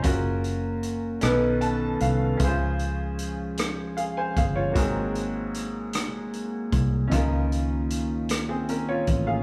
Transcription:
<<
  \new Staff \with { instrumentName = "Upright piano" } { \time 6/8 \key des \major \tempo 4. = 51 << { <c'' aes''>16 r4. r16 a''8 f''8 | r2 <aes' f''>16 <c'' aes''>16 <aes' f''>16 <f' des''>16~ | <f' des''>16 r2 r8. | r4. r16 <c' aes'>16 <des' bes'>16 <f' des''>8 <aes' f''>16 | } \\ { <des' f' ges' bes'>4. <des' ees' a' ces''>4. | <des' fes' f' aes' c''>2. | <bes c' ges' aes' bes'>2. | <des' ees' f' bes'>4. r4. | } >> }
  \new Staff \with { instrumentName = "Upright piano" } { \clef bass \time 6/8 \key des \major r4. ces4. | des4. r4. | aes,4. r4. | des4. r4. | }
  \new Staff \with { instrumentName = "Tonewheel organ" } { \time 6/8 \key des \major << { bes'4. a'4. | aes'2.~ | aes'2. | f'2. | } \\ { des'2.~ | des'2. | r2. | des'2. | } >> }
  \new Staff \with { instrumentName = "Tonewheel organ" } { \clef bass \time 6/8 \key des \major <ges bes>4. <ees ces'>4. | <f aes>2. | <ges bes>2. | <ees bes>2. | }
  \new Staff \with { instrumentName = "Fingered electric bass" } { \clef bass \time 6/8 \key des \major ges,,4. ces,4 c,8 | des,2~ des,8 g,,8 | aes,,2~ aes,,8 c,8 | des,2~ des,8 a,,8 | }
  \new DrumStaff \with { instrumentName = "Drums" } \drummode { \time 6/8 <hh bd>8 hh8 hh8 <hh ss>8 hh8 hh8 | <hh bd>8 hh8 hh8 <hh ss>8 hh8 <hh bd>8 | <hh bd>8 hh8 <hh ss>8 <hh ss>8 hh8 <hh bd>8 | <hh bd>8 hh8 hh8 <hh ss>8 hh8 <hh bd>8 | }
>>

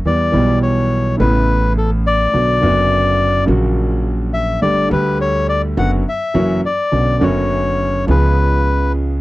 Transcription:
<<
  \new Staff \with { instrumentName = "Bandoneon" } { \time 4/4 \key b \minor \tempo 4 = 104 d''4 cis''4 b'4 a'8 d''8~ | d''2 r4. e''8 | d''8 b'8 cis''8 d''8 fis''8 e''4 d''8~ | d''8 cis''4. b'4. r8 | }
  \new Staff \with { instrumentName = "Grand piano" } { \clef bass \time 4/4 \key b \minor <e, e g b g'>8 <b,, b, e g b g'>4. <a,, a, cis a b e'>2 | <b,, b, d fis b fis'>8 <fis,, fis, d fis b fis'>4. <ais,, ais, cis fis ais fis'>2 | <g,, g, d g a g'>8 <d, d g a g'>4. <fis, d fis b fis'>8 r8 <fis, e fis ais cis' fis'>8 r8 | <b,, b, d b cis' fis'>8 <fis,, fis, d b cis' fis'>4. <cis, cis eis b cis' gis'>2 | }
  \new Staff \with { instrumentName = "Upright bass" } { \clef bass \time 4/4 \key b \minor e,8 b,,4. a,,2 | b,,8 fis,,4. ais,,2 | g,,8 d,4. fis,,8 r8 fis,,8 r8 | b,,8 fis,,4. cis,2 | }
>>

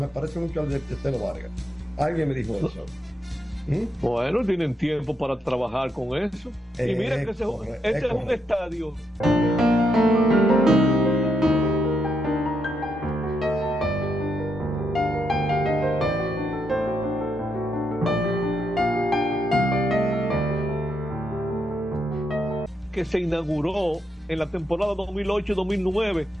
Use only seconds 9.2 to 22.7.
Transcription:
\new Staff \with { instrumentName = "Grand piano" } { \time 3/4 \key g \minor \tempo 4 = 80 << { d'8 bes8 a8 g16 c'16 ees'4 | ees'4 d'4. ees''8 | d''4. f''8 g''16 f''16 ees''16 c''16 | d''4 c''4. r8 |
d''4 f''8 g''8 f''16 d''16 ees''8 | d''2 r8 ees''8 | } \\ { bes,,16 bes'16 d''16 f''16 bes''16 d'''16 f'''16 bes''16 c,16 g'16 c''16 ees''16 | d,16 g'16 bes'16 g''16 bes'16 bes''16 g'''16 g''16 d,16 fis'16 a'16 a''16 | g,,16 g'16 d'16 bes'16 d,16 g'16 d'16 bes'16 d,16 g'16 d'16 bes'16 | a,,16 fis'16 d'16 a'16 a,16 fis'16 d'16 a'16 a,16 fis'16 d'16 a'16 |
bes,,16 g'16 d'16 g'16 bes,16 g'16 d'16 g'16 c,16 g'16 a16 a'16 | d,16 g'16 a16 a'16 a,16 g'16 a16 a'16 d,16 fis'16 a16 a'16 | } >> }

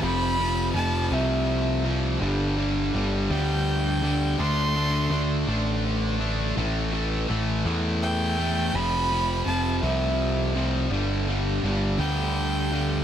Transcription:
<<
  \new Staff \with { instrumentName = "Violin" } { \time 6/8 \key f \lydian \tempo 4. = 55 b''4 a''8 e''4 r8 | r4. g''4. | c'''4 r2 | r2 g''4 |
b''4 a''8 e''4 r8 | r4. g''4. | }
  \new Staff \with { instrumentName = "Distorted electric guitar" } { \clef bass \time 6/8 \key f \lydian <f, c f>8 <f, c f>8 <f, c f>8 <f, c f>4 <f, c f>8 | <g, d g>8 <g, d g>8 <g, d g>8 <g, d g>4 <g, d g>8 | <d a d'>8 <d a d'>8 <d a d'>8 <d a d'>4 <d a d'>8 | <a, e a>8 <a, e a>8 <a, e a>8 <a, e a>4 <a, e a>8 |
<f, c f>8 <f, c f>8 <f, c f>8 <f, c f>4 <f, c f>8 | <g, d g>8 <g, d g>8 <g, d g>8 <g, d g>4 <g, d g>8 | }
  \new Staff \with { instrumentName = "Picked electric bass" } { \clef bass \time 6/8 \key f \lydian f,,4 f,,8 c,4. | g,,4 g,,8 d,4. | d,4 d,8 a,,4. | a,,4 a,,8 e,4. |
f,,4 f,,8 c,4. | g,,4 g,,8 d,4. | }
>>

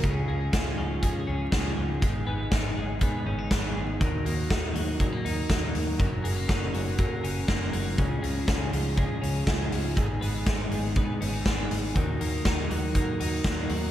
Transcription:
<<
  \new Staff \with { instrumentName = "Clean electric guitar" } { \time 4/4 \key cis \mixolydian \tempo 4 = 121 <cis gis cis' eis' gis'>8 <cis' eis' gis'>8 <cis gis cis' eis' gis'>8 <cis' eis' gis'>8 <gis cis' eis' gis'>8 <cis' eis' gis'>8 <cis gis cis' eis' gis'>8 <cis' eis' gis'>8 | <gis, dis gis b dis' gis'>8 <gis b dis' gis'>8 <gis, dis gis b dis' gis'>8 <gis b dis' gis'>8 <gis b dis' gis'>8 <gis b dis' gis'>8 <gis, dis gis b dis' gis'>8 <gis b dis' gis'>8 | <dis fis dis' fis' ais'>8 <dis' fis' ais'>8 <dis fis dis' fis' ais'>8 <dis' fis' ais'>8 <fis dis' fis' ais'>8 <dis' fis' ais'>8 <dis fis dis' fis' ais'>8 <dis' fis' ais'>8 | <fis cis' fis' ais'>8 <cis' fis' ais'>8 <fis cis' fis' ais'>8 <cis' fis' ais'>8 <fis cis' fis' ais'>8 <cis' fis' ais'>8 <fis cis' fis' ais'>8 <cis' fis' ais'>8 |
<cis gis cis' eis' gis'>8 <cis' eis' gis'>8 <cis gis cis' eis' gis'>8 <cis' eis' gis'>8 <gis cis' eis' gis'>8 <cis' eis' gis'>8 <cis gis cis' eis' gis'>8 <cis' eis' gis'>8 | <gis, dis gis b dis' gis'>8 <gis b dis' gis'>8 <gis, dis gis b dis' gis'>8 <gis b dis' gis'>8 <gis b dis' gis'>8 <gis b dis' gis'>8 <gis, dis gis b dis' gis'>8 <gis b dis' gis'>8 | <dis fis dis' fis' ais'>8 <dis' fis' ais'>8 <dis fis dis' fis' ais'>8 <dis' fis' ais'>8 <fis dis' fis' ais'>8 <dis' fis' ais'>8 <dis fis dis' fis' ais'>8 <dis' fis' ais'>8 | }
  \new Staff \with { instrumentName = "Clean electric guitar" } { \time 4/4 \key cis \mixolydian cis8 gis8 cis'8 eis8 gis8 cis'8 gis8 eis8 | gis,8 b8 dis'8 gis8 b8 cis'16 dis'16 b8 gis8 | dis8 ais8 dis'8 fis8 gis16 ais16 dis'8 ais8 fis8 | fis,8 gis16 ais16 cis'8 fis8 ais8 cis'8 ais8 fis8 |
cis8 gis8 cis'8 eis8 gis8 cis'8 gis8 eis8 | gis,8 b8 dis'8 gis8 b8 cis'16 dis'16 b8 gis8 | dis8 ais8 dis'8 fis8 ais8 dis'8 ais8 fis8 | }
  \new Staff \with { instrumentName = "Fingered electric bass" } { \clef bass \time 4/4 \key cis \mixolydian cis,8 cis,8 cis,8 cis,8. r16 cis,8 cis,8 cis,8 | gis,,8 gis,,8 gis,,8 gis,,8. r16 gis,,8 gis,,8 gis,,8 | dis,8 dis,8 dis,8 dis,8. r16 dis,8 dis,8 dis,8 | fis,,8 fis,,8 fis,,8 fis,,8. r16 fis,,8 fis,,8 fis,,8 |
cis,8 cis,8 cis,8 cis,8. r16 cis,8 cis,8 cis,8 | gis,,8 gis,,8 gis,,8 gis,,8. r16 gis,,8 gis,,8 gis,,8 | dis,8 dis,8 dis,8 dis,8. r16 dis,8 dis,8 dis,8 | }
  \new DrumStaff \with { instrumentName = "Drums" } \drummode { \time 4/4 <hh bd>4 <hh bd sn>4 <hh bd>4 <hh bd sn>4 | <hh bd>4 <hh bd sn>4 <hh bd>4 <hh bd sn>4 | <hh bd>8 hho8 <hh bd sn>8 hho8 <hh bd>8 hho8 <hh bd sn>8 hho8 | <hh bd>8 hho8 <hh bd sn>8 hho8 <hh bd>8 hho8 <hh bd sn>8 hho8 |
<hh bd>8 hho8 <hh bd sn>8 hho8 <hh bd>8 hho8 <bd sn>8 hho8 | <hh bd>8 hho8 <hh bd sn>8 hho8 <hh bd>8 hho8 <hh bd sn>8 hho8 | <hh bd>8 hho8 <hh bd sn>8 hho8 <hh bd>8 hho8 <hh bd sn>8 hho8 | }
>>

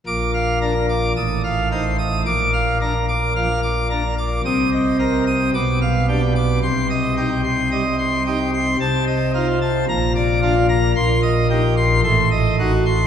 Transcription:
<<
  \new Staff \with { instrumentName = "Pipe organ" } { \time 4/4 \key bes \major \tempo 4 = 110 d'''8 f''8 bes'8 d'''8 ees'''8 f''8 c''8 ees'''8 | d'''8 f''8 bes'8 d'''8 f''8 d'''8 bes'8 d'''8 | ees'''8 ees''8 bes'8 ees'''8 d'''8 f''8 g'8 d'''8 | c'''8 ees''8 g'8 c'''8 ees''8 c'''8 g'8 c'''8 |
a''8 ees''8 f'8 a''8 bes''8 d''8 f'8 bes''8 | c'''8 ees''8 g'8 c'''8 c'''8 ees''8 fis'8 c'''8 | }
  \new Staff \with { instrumentName = "Pipe organ" } { \clef bass \time 4/4 \key bes \major << { bes,4 d'16 r8. a,4 ees'16 r8. | bes,4 d'16 r8. f16 r8. d'16 r8. | c4 c'16 r8. b,4 d'16 r8. | c4 ees'16 r8. g16 r8. ees'16 r8. |
c4 ees'16 r8. bes,4 d'16 r8. | bes,4 ees'16 r8. a,4 ees'16 r8. | } \\ { bes,,2 a,,2 | bes,,1 | c,2 b,,2 | c,1 |
c,2 bes,,2 | bes,,2 a,,2 | } >> }
>>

